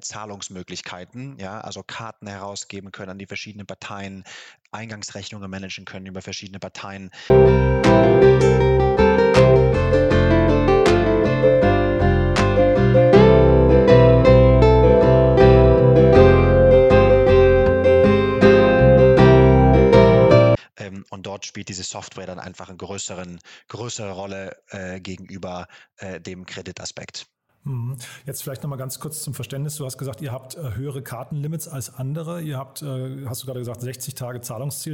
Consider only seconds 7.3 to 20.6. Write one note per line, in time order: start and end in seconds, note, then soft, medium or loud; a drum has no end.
7.30 7.70 C2 loud
7.30 7.46 C3 medium
7.30 7.46 E3 medium
7.30 7.44 G3 medium
7.30 7.45 C4 medium
7.30 7.46 G4 medium
7.30 7.84 G4 medium
7.30 7.47 A#4 medium
7.45 7.83 G3 medium
7.45 7.83 C4 medium
7.45 7.83 G4 medium
7.45 7.83 A#4 medium
7.83 8.15 A#1 medium
7.83 8.22 C3 medium
7.83 8.22 E3 medium
7.83 8.20 G3 medium
7.83 8.21 C4 medium
7.83 8.02 E4 medium
7.83 8.22 G4 medium
7.83 8.22 A#4 medium
7.83 clap medium
8.03 8.23 F4 medium
8.21 8.84 C2 medium
8.21 8.41 G3 medium
8.21 8.40 C4 medium
8.21 8.41 G4 medium
8.21 8.39 G4 medium
8.21 8.38 A#4 medium
8.39 8.96 G3 soft
8.39 8.96 C4 soft
8.39 8.97 G4 soft
8.39 8.60 A4 medium
8.39 8.97 A#4 medium
8.60 8.78 A#4 medium
8.80 8.98 G4 medium
8.97 9.29 D2 medium
8.97 9.34 G3 medium
8.97 9.35 C4 medium
8.97 9.35 G4 medium
8.97 9.18 A4 medium
8.97 9.35 A#4 medium
9.18 9.35 A#4 medium
9.34 9.66 C2 medium
9.34 9.54 C3 medium
9.34 9.54 E3 medium
9.34 9.54 G3 medium
9.34 9.54 C4 medium
9.34 9.53 G4 medium
9.34 9.52 A#4 medium
9.34 9.56 C5 medium
9.34 clap medium
9.53 9.71 G3 soft
9.53 9.72 C4 soft
9.53 9.73 G4 soft
9.53 9.73 A#4 soft
9.53 9.74 A#4 medium
9.72 10.04 F1 medium
9.72 9.91 A3 medium
9.72 9.92 D4 medium
9.72 9.91 A4 medium
9.72 9.93 A4 medium
9.72 9.90 C5 medium
9.91 10.10 D4 soft
9.91 10.11 G4 medium
9.91 10.10 A4 soft
9.91 10.10 C5 soft
10.10 10.73 F1 medium
10.10 10.48 F3 medium
10.10 10.47 A3 medium
10.10 10.47 D4 medium
10.10 10.30 F4 medium
10.10 10.48 A4 medium
10.10 10.49 C5 medium
10.31 10.49 E4 medium
10.48 10.85 A3 medium
10.48 10.85 D4 medium
10.48 10.69 D4 medium
10.48 10.86 A4 medium
10.48 10.86 C5 medium
10.68 10.87 G4 medium
10.86 11.18 G1 medium
10.86 11.24 F3 medium
10.86 11.22 A3 medium
10.86 11.23 D4 medium
10.86 11.06 F4 medium
10.86 11.24 A4 medium
10.86 11.25 C5 medium
10.86 clap medium
11.06 11.25 E4 medium
11.24 11.55 F1 medium
11.24 11.43 A3 medium
11.24 11.43 D4 medium
11.24 12.76 D4 medium
11.24 11.42 A4 medium
11.24 11.41 C5 medium
11.42 11.61 D4 soft
11.42 11.62 A4 soft
11.42 11.62 C5 medium
11.61 11.93 G1 medium
11.61 11.98 G3 medium
11.61 11.99 D4 medium
11.61 12.00 F4 medium
11.61 12.00 C5 medium
11.99 12.31 F1 medium
11.99 12.36 G3 medium
11.99 12.36 D4 medium
11.99 12.37 F4 medium
11.99 12.37 C5 medium
12.37 12.69 G1 medium
12.37 12.56 G3 medium
12.37 12.57 D4 medium
12.37 12.56 F4 medium
12.37 12.55 C5 medium
12.37 clap medium
12.56 12.75 D4 soft
12.56 12.76 F4 soft
12.56 12.75 C5 soft
12.75 13.07 B1 medium
12.75 12.94 G3 medium
12.75 12.95 D4 medium
12.75 12.94 F4 medium
12.75 12.92 C5 medium
12.94 13.13 D4 soft
12.94 13.14 F4 soft
12.94 13.13 C5 medium
13.13 13.75 C2 loud
13.13 13.70 C3 medium
13.13 13.70 E3 medium
13.13 13.70 G3 medium
13.13 13.70 C4 medium
13.13 13.69 E4 medium
13.13 13.85 A4 loud
13.13 13.68 B4 medium
13.69 13.88 G3 soft
13.69 13.88 C4 soft
13.69 13.89 E4 soft
13.69 13.88 B4 medium
13.88 14.20 B1 medium
13.88 14.26 E3 medium
13.88 14.24 G3 medium
13.88 14.26 C4 medium
13.88 14.26 E4 medium
13.88 14.25 B4 loud
13.88 14.27 B4 medium
14.25 14.88 B1 medium
14.25 14.83 G3 medium
14.25 14.83 C4 medium
14.25 14.82 E4 medium
14.25 14.61 C5 loud
14.62 15.37 A4 loud
14.83 15.00 G3 soft
14.83 15.01 C4 soft
14.83 15.02 E4 soft
14.83 15.02 B4 medium
15.01 15.33 C2 medium
15.01 15.39 G3 medium
15.01 15.39 C4 medium
15.01 15.39 E4 medium
15.01 15.40 B4 medium
15.37 15.71 B1 loud
15.37 15.96 E3 medium
15.37 15.96 G3 medium
15.37 15.96 C4 medium
15.37 15.95 E4 medium
15.37 16.11 G4 medium
15.37 15.94 B4 medium
15.78 16.09 C2 medium
15.95 16.14 G3 soft
15.95 16.14 C4 soft
15.95 16.15 E4 soft
15.95 16.15 B4 medium
16.13 16.77 F1 loud
16.13 16.71 F3 medium
16.13 16.71 G#3 medium
16.13 16.72 C4 medium
16.13 17.25 G4 medium
16.13 16.71 G4 medium
16.13 16.70 C5 medium
16.71 16.90 C4 soft
16.71 16.90 G4 soft
16.71 16.90 C5 medium
16.90 17.22 G1 medium
16.90 17.09 F3 medium
16.90 17.09 G#3 medium
16.90 17.10 C4 medium
16.90 17.09 G4 medium
16.90 17.08 C5 medium
17.09 17.27 C4 soft
17.09 17.28 G4 soft
17.09 17.28 C5 soft
17.27 17.59 F1 medium
17.27 17.84 G#3 medium
17.27 17.85 C4 medium
17.27 18.37 G4 medium
17.27 17.84 G4 medium
17.27 17.83 C5 medium
17.66 17.97 F2 loud
17.84 18.03 C4 soft
17.84 18.03 G4 soft
17.84 18.03 C5 medium
18.03 18.35 G1 medium
18.03 18.40 G#3 medium
18.03 18.41 C4 medium
18.03 18.41 G4 medium
18.03 18.42 C5 medium
18.41 18.72 G#1 medium
18.41 18.98 F3 medium
18.41 18.98 G#3 medium
18.41 18.98 C4 loud
18.41 18.98 G4 loud
18.41 18.96 C5 loud
18.79 19.10 C2 medium
18.98 19.17 C4 soft
18.98 19.17 G4 medium
18.98 19.17 C5 soft
19.17 19.79 C2 loud
19.17 19.74 C3 medium
19.17 19.74 E3 medium
19.17 19.74 G3 medium
19.17 19.74 C4 medium
19.17 19.73 E4 medium
19.17 19.92 G4 loud
19.17 19.72 A#4 loud
19.73 19.92 G3 soft
19.73 19.93 C4 soft
19.73 19.93 E4 medium
19.73 19.92 A#4 medium
19.93 20.24 A#1 medium
19.93 20.30 C3 medium
19.93 20.30 E3 medium
19.93 20.28 G3 medium
19.93 20.29 C4 medium
19.93 20.30 E4 medium
19.93 20.31 A#4 loud
19.93 20.31 A#4 medium
20.30 20.56 A#1 medium
20.30 20.56 G3 medium
20.30 20.56 C4 medium
20.30 20.56 E4 medium
20.30 20.56 A#4 medium
20.30 20.56 D5 loud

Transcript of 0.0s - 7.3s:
Zahlungsmöglichkeiten, ja, also Karten herausgeben können an die verschiedenen Parteien, Eingangsrechnungen managen können über verschiedene Parteien.